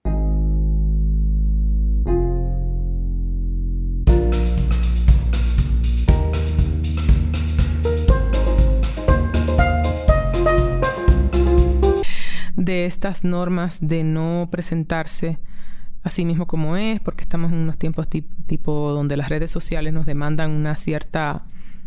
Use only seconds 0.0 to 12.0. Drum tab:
HH |----------------|----------------|x-xxx-xxx-xxx-xx|x-xxx-xxx-xxx-xx|
SD |----------------|----------------|--r--r----r-----|--r----r--r-r---|
BD |----------------|----------------|o---o---o---o---|o---o---o---o---|

HH |x-xxx-xxx-xxx-xx|x-xxx-xxx-xxx-xx|
SD |--r---r---r-----|--r---r---r-----|
BD |o---o---o---o---|o---o---o---o---|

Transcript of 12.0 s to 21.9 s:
de estas normas de no presentarse a sí mismo como es, porque estamos en unos tiempos tipo donde las redes sociales nos demandan una cierta,